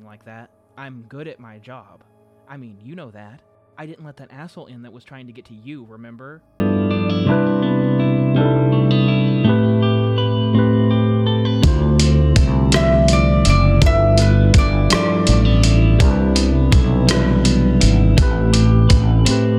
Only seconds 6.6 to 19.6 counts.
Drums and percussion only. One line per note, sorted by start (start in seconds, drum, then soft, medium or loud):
11.63 kick medium
11.63 closed hi-hat medium
12.00 closed hi-hat soft
12.36 kick medium
12.36 closed hi-hat soft
12.72 cross-stick medium
12.72 closed hi-hat medium
13.08 closed hi-hat soft
13.45 closed hi-hat medium
13.82 kick loud
13.82 closed hi-hat medium
14.18 closed hi-hat soft
14.54 kick medium
14.54 closed hi-hat medium
14.90 cross-stick medium
14.90 closed hi-hat medium
15.27 closed hi-hat soft
15.64 closed hi-hat soft
16.00 kick medium
16.00 closed hi-hat medium
16.36 closed hi-hat soft
16.72 kick medium
16.72 closed hi-hat medium
17.09 cross-stick medium
17.09 closed hi-hat medium
17.45 closed hi-hat medium
17.81 closed hi-hat medium
18.18 kick loud
18.18 closed hi-hat medium
18.54 closed hi-hat soft
18.90 kick medium
18.90 closed hi-hat soft
19.26 closed hi-hat medium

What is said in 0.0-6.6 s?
like that. I'm good at my job. I mean, you know that. I didn't let that asshole in that was trying to get to you, remember?